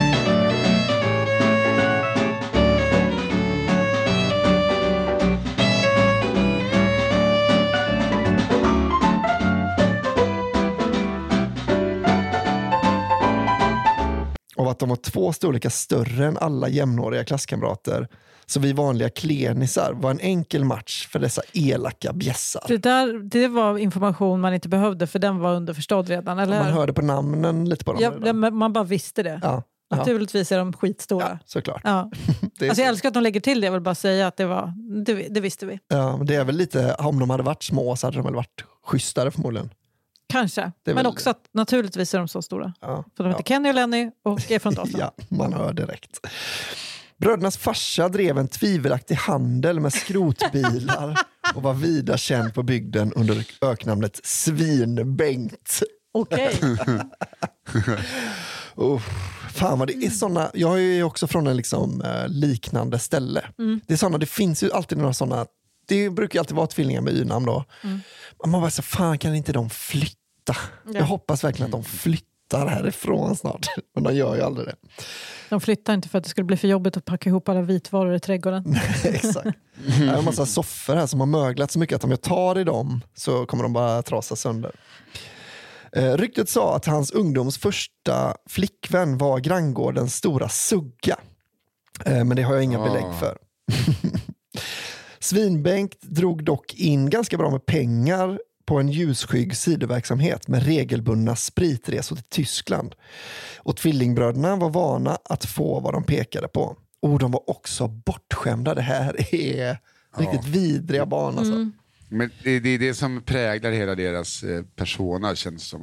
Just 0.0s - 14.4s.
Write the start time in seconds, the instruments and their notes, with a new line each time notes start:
Already playing: upright bass B1, cello D3, fiddle A5
0.12 cello B2, honky-tonk piano A3 B3 D4 F#4 A4, fiddle E5, snare
0.25 upright bass F#1, cello A2, steel-string acoustic guitar B2 F#3 A3 D4 F#4, fiddle D5, brush sweep, snare
0.50 cello B2, honky-tonk piano A3 B3 D4 F#4 A4, fiddle E5
0.63 steel-string acoustic guitar B2 F#3 A3 D4 F#4, snare, hi-hat pedal
0.89 cello A2, fiddle D5, snare
1.01 upright bass A1, cello A2, steel-string acoustic guitar C#3 E3 A3 C#4 G4, fiddle C#5, brush sweep, snare
1.26 cello A2, fiddle C#5
1.40 steel-string acoustic guitar C#3 E3 A3 C#4 G4, snare, hi-hat pedal
1.64 honky-tonk piano A3 C#4 E4 G4 A4
1.77 upright bass E1, steel-string acoustic guitar C#3 E3 A3 C#4 G4, pedal steel guitar F#5, brush sweep, snare
2.03 pedal steel guitar E5
2.15 steel-string acoustic guitar C#3 E3 A3 C#4 G4, pedal steel guitar A5, snare, hi-hat pedal
2.41 snare
2.53 upright bass D2, cello A2, steel-string acoustic guitar D3 F#3 A3 C#4 F#4, honky-tonk piano A3 C#4 D4 F#4 A4, fiddle D5, brush sweep, snare
2.78 cello A2, fiddle C#5, snare
2.91 steel-string acoustic guitar D3 F#3 A3 C#4 F#4, honky-tonk piano A3 C#4 D4 F#4 B4, snare, hi-hat pedal
3.11 cello F#2, fiddle A#4
3.16 cello F#2, fiddle B4, snare
3.30 upright bass A1, cello D2, steel-string acoustic guitar D3 F#3 A3 C#4 F#4, fiddle A4, brush sweep, snare
3.67 cello A2, steel-string acoustic guitar D3 F#3 A3 C#4 F#4, fiddle C#5, snare, hi-hat pedal
3.93 snare
4.05 upright bass G1, cello B2, steel-string acoustic guitar D3 F#3 B3 D4 G4, fiddle E5, brush sweep, snare
4.31 cello G2, fiddle D5
4.43 upright bass D2, steel-string acoustic guitar D3 F#3 B3 D4 G4, snare, hi-hat pedal
4.68 honky-tonk piano G3 B3 D4 F#4 G4, snare
4.81 upright bass C#2, steel-string acoustic guitar D3 F#3 B3 D4 G4, brush sweep, snare
5.06 honky-tonk piano G3 B3 D4 F#4 G4
5.19 upright bass B1, steel-string acoustic guitar D3 F#3 B3 D4 G4, snare, hi-hat pedal
5.45 snare
5.57 upright bass A1, cello B2, steel-string acoustic guitar E3 G3 C#4 E4 A4, fiddle E5, brush sweep, snare
5.82 cello A2, fiddle C#5
5.95 upright bass A1, steel-string acoustic guitar E3 G3 C#4 E4 A4, snare, hi-hat pedal
6.21 cello G2, honky-tonk piano A3 B3 C#4 F#4 G4, fiddle B4, snare
6.34 upright bass B1, cello G2, steel-string acoustic guitar E3 G3 C#4 E4 A4, fiddle B4, brush sweep, snare
6.59 cello A2, fiddle C#5
6.72 upright bass C#2, steel-string acoustic guitar E3 G3 C#4 E4 A4, snare, hi-hat pedal
6.97 snare
7.10 upright bass D2, cello A2, steel-string acoustic guitar D3 F#3 A3 C#4 F#4, fiddle D5, brush sweep, snare
7.48 steel-string acoustic guitar D3 F#3 A3 C#4 F#4, snare, hi-hat pedal
7.74 pedal steel guitar F#5, snare
7.86 upright bass A1, steel-string acoustic guitar D3 F#3 A3 C#4 F#4, pedal steel guitar A5
7.99 snare
8.11 honky-tonk piano A3 C#4 D4 F#4 A4, pedal steel guitar B5, high tom
8.24 steel-string acoustic guitar D3 F#3 A3 C#4 F#4, pedal steel guitar A5, floor tom, hi-hat pedal
8.38 snare
8.49 honky-tonk piano A3 C#4 D4 F#4 B4, snare
8.62 upright bass D2, steel-string acoustic guitar D3 F#3 A3 C#4 F#4, honky-tonk piano F#3 C#4 E4 D6, brush sweep, kick, snare, crash
8.90 honky-tonk piano C6
9.01 upright bass E2, steel-string acoustic guitar D3 F#3 A3 C#4 F#4, honky-tonk piano A5, snare, hi-hat pedal
9.24 honky-tonk piano E5, snare
9.28 honky-tonk piano F5
9.39 upright bass F#2, steel-string acoustic guitar D3 F#3 A3 C#4 F#4, brush sweep, snare
9.77 upright bass A2, steel-string acoustic guitar D3 F#3 A3 C#4 F#4, honky-tonk piano D5, snare, hi-hat pedal
10.03 honky-tonk piano C5, muted upright bass stroke, snare
10.16 upright bass G2, steel-string acoustic guitar G3 B3 E4 G4, honky-tonk piano B4, brush sweep, snare
10.41 muted upright bass stroke
10.53 upright bass E2, steel-string acoustic guitar G3 B3 E4 G4, snare, hi-hat pedal
10.78 honky-tonk piano A3 B3 E4, snare
10.92 upright bass D2, steel-string acoustic guitar G3 B3 E4 G4, brush sweep, snare
11.29 upright bass B1, steel-string acoustic guitar G3 B3 E4 G4, snare, hi-hat pedal
11.56 snare
11.68 upright bass G1, honky-tonk piano G3 D4 F#4, steel-string acoustic guitar G3 D4 E4 B4, brush sweep, snare
12.04 upright bass F#1, steel-string acoustic guitar G3 D4 E4 B4, honky-tonk piano A4 F5, snare, hi-hat pedal
12.08 honky-tonk piano F#5
12.32 honky-tonk piano A4 F#5, snare
12.44 upright bass E1, steel-string acoustic guitar G3 D4 E4 B4, honky-tonk piano A4 F#5, brush sweep, snare
12.71 honky-tonk piano C5 A5
12.82 upright bass G1, steel-string acoustic guitar G3 D4 E4 B4, honky-tonk piano C5 A5, snare, hi-hat pedal
13.09 honky-tonk piano C5 A5
13.20 upright bass A1, steel-string acoustic guitar C#3 E3 A3 C#4 G4, honky-tonk piano G3 B3 C#4 G5 B5, brush sweep, snare
13.47 honky-tonk piano G5 B5
13.59 upright bass B1, steel-string acoustic guitar C#3 E3 A3 C#4 G4, honky-tonk piano G5 B5, snare, hi-hat pedal
13.84 honky-tonk piano A5, muted upright bass stroke, snare
13.97 upright bass C#2, steel-string acoustic guitar C#3 E3 A3 C#4 G4, brush sweep, snare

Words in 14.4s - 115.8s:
av att de var två storlekar större än alla jämnåriga klasskamrater, så vi vanliga klenisar var en enkel match för dessa elaka bjässar. Det, där, det var information man inte behövde, för den var underförstådd redan. Eller? Man hörde på namnen lite på dem. ja, redan. man bara visste det. ja, ja, Naturligtvis är de skitstora. ja, såklart. Ja. Alltså, jag älskar att de lägger till det, jag vill bara säga att det, var, det, det visste vi. ja, men det är väl lite, om de hade varit små så hade de väl varit schysstare förmodligen. Kanske, men väl- också att naturligtvis är de så stora. Ja. För de heter Kenny och Lenny och är från Dalsland. Ja, man hör direkt. Brödernas farsa drev en tvivelaktig handel med skrotbilar och var vida känd på bygden under öknamnet Svinbengt. Okej. Oh, fan vad det är såna, jag är ju också från en liksom, eh, liknande ställe. Det, är såna, det finns ju alltid några sådana, det brukar ju alltid vara tvillingar med y-namn då. Man bara så, fan kan inte de flytta? Jag hoppas verkligen att de flyttar härifrån snart. Men de gör ju aldrig det. De flyttar inte för att det skulle bli för jobbigt att packa ihop alla vitvaror i trädgården. Exakt. Jag har en massa soffor här som har möglat så mycket att om jag tar i dem så kommer de bara trasa sönder. Eh, ryktet sa att hans ungdoms första flickvän var granngårdens stora sugga. Eh, men det har jag inga Ah. belägg för. Svinbänkt drog dock in ganska bra med pengar på en ljusskygg sidoverksamhet med regelbundna spritresor till Tyskland. Och tvillingbröderna var vana att få vad de pekade på. Och de var också bortskämda. Det här är riktigt vidriga barn. Alltså. Men det, det är det som präglar hela deras eh, persona, känns det som.